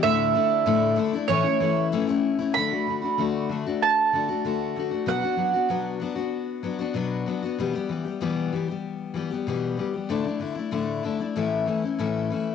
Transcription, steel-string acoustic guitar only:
X:1
M:4/4
L:1/16
Q:1/4=95
K:D
V:1 name="Steel-string acoustic guitar"
[A,,D,A,DE]2 [D,A,DE]2 [A,,D,A,DE]2 [D,A,DE] [A,DE] [A,,E,A,CE] [A,CE] [E,A,CE]2 [A,,E,A,CE] [A,CE]2 [A,CE] | [D,A,DF] [A,DF] [D,A,DF] [A,DF] [D,A,DF]2 [D,A,DF] [A,DF]3 [D,A,DF] [A,DF] [D,A,DF]2 [D,A,DF] [A,DF] | [B,,F,B,DF] [B,DF] [F,B,DF] [B,DF] [B,,F,B,DF]2 [F,B,DF] [B,DF]3 [F,B,DF] [B,DF] [B,,F,B,DF]2 [F,B,DF] [B,DF] | [B,,E,G,B,G] [G,B,G] [E,G,B,G] [G,B,G] [B,,E,G,B,G]2 [E,G,B,G] [G,B,G]3 [E,G,B,G] [G,B,G] [B,,E,G,B,G]2 [E,G,B,G] [G,B,G] |
[A,,D,A,DE] [A,DE] [D,A,DE] [A,DE] [A,,D,A,DE]2 [D,A,DE] [A,DE] [A,,E,A,CE]2 [E,A,CE] [A,CE] [A,,E,A,CE]2 [E,A,CE]2 |]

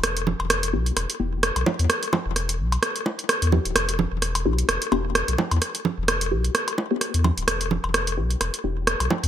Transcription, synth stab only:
X:1
M:4/4
L:1/16
Q:"Swing 16ths" 1/4=129
K:Em
V:1 name="Synth stab"
z6 [B,DEG] z3 [B,DEG] z4 z | z12 z2 [B,DEG] z | z6 [B,DEG] z3 [B,DEG] z4 z | z6 [B,DEG] z4 [B,DEG] z4 |
z6 [B,DEG] z3 [B,DEG] z4 z |]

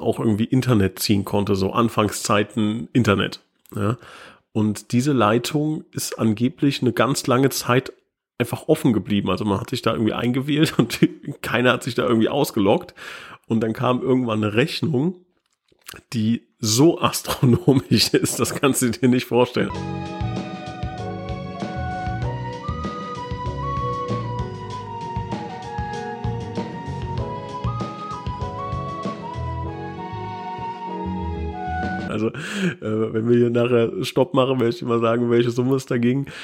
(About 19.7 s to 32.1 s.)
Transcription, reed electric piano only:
X:1
M:4/4
L:1/8
Q:1/4=97
K:F#mix
V:1 name="Reed electric piano"
[F,EGAd]3 z [F,EGAf]3 z | [B,FBc=d^d]3 z [B,FBcd]3 [G,B,FGf]- | [G,B,FGf]2 z2 [G,B,GAf]3 z | [G,GBcde]3 z [G,GBcef]3 z |
[F,EGAd]3 z [F,EGAd]3 z |]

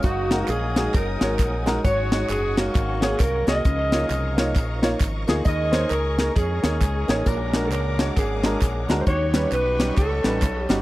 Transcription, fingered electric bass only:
X:1
M:4/4
L:1/8
Q:"Swing" 1/4=133
K:Ebdor
V:1 name="Fingered electric bass" clef=bass
G,,,2 B,,,2 G,,, A,,, B,,,2 | A,,,2 G,,,2 A,,,2 C,, C,, | D,,2 C,,2 B,,,2 A,,, =D,, | E,,2 D,,2 F,, E,, D,, =A,,, |
B,,,2 ^C,,2 A,,,2 B,,, =D,, | E,,2 =B,,,2 D,, =A,,, B,,, =G,,, |]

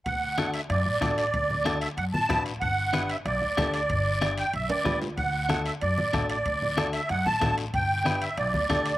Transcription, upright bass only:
X:1
M:4/4
L:1/8
Q:1/4=188
K:Dmix
V:1 name="Upright bass" clef=bass
D,,4 F,, A,,, A,,,2 | D,,4 F,, A,,, A,,,2 | G,,,4 B,,, D,, D,,2 | G,,,4 B,,, D,, D,,2 |
D,,4 F,, A,,, A,,,2 | D,,4 F,, A,,, A,,,2 | G,,,4 B,,, D,, D,,2 |]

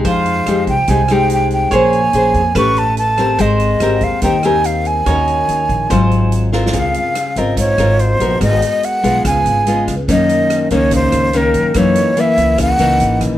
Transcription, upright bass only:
X:1
M:4/4
L:1/8
Q:1/4=144
K:Ab
V:1 name="Upright bass" clef=bass
F,,2 F,, C,, C,,4 | B,,,2 B,,, F,, =A,,,4 | A,,,2 A,,, E,, E,,4 | E,,2 E,, B,,, A,,,4 |
[K:Db] D,, z2 A,,,2 A,,,2 B,,, | A,,, z2 _C,, D,, A,,,2 D,, | G,, z2 D,,2 D,,2 G,, | G,, z2 D,,2 D,, A,,, B,,, |]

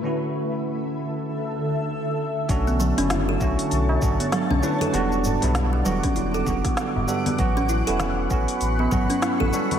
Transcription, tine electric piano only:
X:1
M:4/4
L:1/16
Q:"Swing 16ths" 1/4=98
K:Bm
V:1 name="Tine electric piano"
[D,A,CEF]16 | [A,CDF]3 [D,A,CE]3 [D,A,CF]4 [A,CDF]4 [A,CDB]2 | [G,B,DF]3 [G,B,DE]3 [D,B,F]4 [D,B,F]4 [G,B,DA]2 | [B,CF]3 [B,CE]3 [B,CF]4 [B,CF]4 [G,B,CA]2 |]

